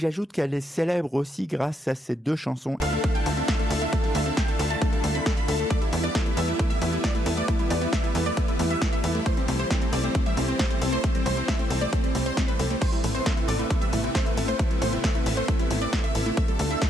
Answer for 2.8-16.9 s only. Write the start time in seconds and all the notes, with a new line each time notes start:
Already playing: D3 D4 E4 F4 A4
2.81 D2 A4 F5, open hi-hat
2.93 A3 A4, closed hi-hat
3.04 A3 A4, kick, closed hi-hat
3.15 G3 G5, closed hi-hat
3.26 D2 A3 A4, open hi-hat
3.37 C4 A4, closed hi-hat
3.48 A4 E5, kick, snare, closed hi-hat
3.59 A3 A4, closed hi-hat
3.70 D2 A4, open hi-hat
3.82 A3 E5, closed hi-hat
3.93 A3 A4, kick, closed hi-hat
4.04 G3 A4, closed hi-hat
4.15 D2 A3 E5, open hi-hat
4.26 C4 A4, closed hi-hat
4.37 A4 G5, kick, snare, closed hi-hat
4.48 A3 A4, closed hi-hat
4.59 D2 A4, open hi-hat
4.70 A3 A5, closed hi-hat
4.82 A3 A4, kick, closed hi-hat
4.93 G3 A4, closed hi-hat
5.04 D2 A3 A4, open hi-hat
5.15 C4 B5, closed hi-hat
5.26 A4, kick, snare, closed hi-hat
5.37 A3 B5, closed hi-hat
5.48 D2 A4, open hi-hat
5.59 A3 A4
5.70 E3 G3 A3 B3 D5, kick, closed hi-hat
5.81 G3 E4, closed hi-hat
5.92 E2 A3 E4, open hi-hat
6.04 B3 D5, closed hi-hat
6.15 E4 A4, kick, snare, closed hi-hat
6.26 A3 E4, closed hi-hat
6.37 E2 A4 E5, open hi-hat
6.48 A3 E4, closed hi-hat
6.59 A3 E4, kick, closed hi-hat
6.70 G3 E5, closed hi-hat
6.81 E2 A3 E4, open hi-hat
6.92 B3 E4, closed hi-hat
7.04 A4 D5, kick, snare, closed hi-hat
7.15 A3 E4, closed hi-hat
7.26 E2 E4 A4, open hi-hat
7.37 A3 D5, closed hi-hat
7.48 A3 E4, kick, closed hi-hat
7.59 G3 E4, closed hi-hat
7.70 E2 A3 D5, open hi-hat
7.82 B3 E4, closed hi-hat
7.93 A4 E5, kick, snare, closed hi-hat
8.04 A3 E4, closed hi-hat
8.15 E2 E4 A4, open hi-hat
8.26 A3 D5, closed hi-hat
8.37 A3 E4, kick, closed hi-hat
8.48 G3 E4, closed hi-hat
8.59 E2 A3 E4, open hi-hat
8.70 B3 E5, closed hi-hat
8.82 E4 A4, kick, snare, closed hi-hat
8.93 A3 E5, closed hi-hat
9.04 E2 E4 A4, open hi-hat
9.15 A3 E4, closed hi-hat
9.26 A3 C4 C5, kick, closed hi-hat
9.37 G3 C4, closed hi-hat
9.48 C2 A3 C4, open hi-hat
9.59 C4 C5, closed hi-hat
9.70 C4 A4, kick, snare, closed hi-hat
9.82 A3 C4, closed hi-hat
9.93 C2 A4 D5, open hi-hat
10.04 A3 C4, closed hi-hat
10.15 A3 C4, kick, closed hi-hat
10.26 G3 E5, closed hi-hat
10.37 C2 A3 C4, open hi-hat
10.48 C4, closed hi-hat
10.59 A4 C5, kick, snare, closed hi-hat
10.70 A3 C4, closed hi-hat
10.81 C2 C4 A4, open hi-hat
10.92 A3 C5, closed hi-hat
11.04 A3 C4, kick, closed hi-hat
11.15 G3 C4, closed hi-hat
11.26 C2 A3 C5, open hi-hat
11.37 C4, closed hi-hat
11.48 A4 E5, kick, snare, closed hi-hat
11.59 A3 C4, closed hi-hat
11.70 C2 C4 A4, open hi-hat
11.81 A3 D5
11.93 A3 C4, kick, closed hi-hat
12.04 G3 C4, closed hi-hat
12.15 C2 A3 C4, open hi-hat
12.26 C4 C5, closed hi-hat
12.37 C4 A4, kick, snare, closed hi-hat
12.48 A3 B4, closed hi-hat
12.59 C2 C4 A4, open hi-hat
12.70 A3 C4, closed hi-hat
12.81 C3 A3 B3 C5, kick, closed hi-hat, crash
12.92 G3 E4, closed hi-hat
13.04 A1 A3 E4, open hi-hat
13.15 C4 C5, closed hi-hat
13.26 E4 A4, kick, snare, closed hi-hat
13.37 A3 E4, closed hi-hat
13.48 A1 A4 D5, open hi-hat
13.59 A3 E4, closed hi-hat
13.70 A3 E4, kick, closed hi-hat
13.81 G3 E5, closed hi-hat
13.92 A1 A3 E4, open hi-hat
14.03 C4 E4, closed hi-hat
14.15 A4 C5, kick, snare, closed hi-hat
14.26 A3 E4, closed hi-hat
14.37 A1 E4 A4, open hi-hat
14.48 A3 C5
14.59 A3 E4, kick, closed hi-hat
14.70 G3 E4, closed hi-hat
14.81 A1 A3 C5, open hi-hat
14.93 C4 E4, closed hi-hat
15.04 A4 E5, kick, snare, closed hi-hat
15.15 A3 E4, closed hi-hat
15.26 A1 E4 A4, open hi-hat
15.37 A3 C5, closed hi-hat
15.48 A3 E4, kick, closed hi-hat
15.59 G3 E4, closed hi-hat
15.70 A1 A3 E4, open hi-hat
15.81 C4 D5, closed hi-hat
15.93 E4 A4, kick, snare, closed hi-hat
16.04 A3 E5, closed hi-hat
16.15 A1 E4 A4, open hi-hat
16.26 A3 E4, closed hi-hat
16.37 D3 A3 D4 E4 F4 A4 E5, kick, closed hi-hat
16.48 G3 A4, closed hi-hat
16.59 D2 A3 A4, open hi-hat
16.70 C4 E5
16.82 A4, kick, snare, closed hi-hat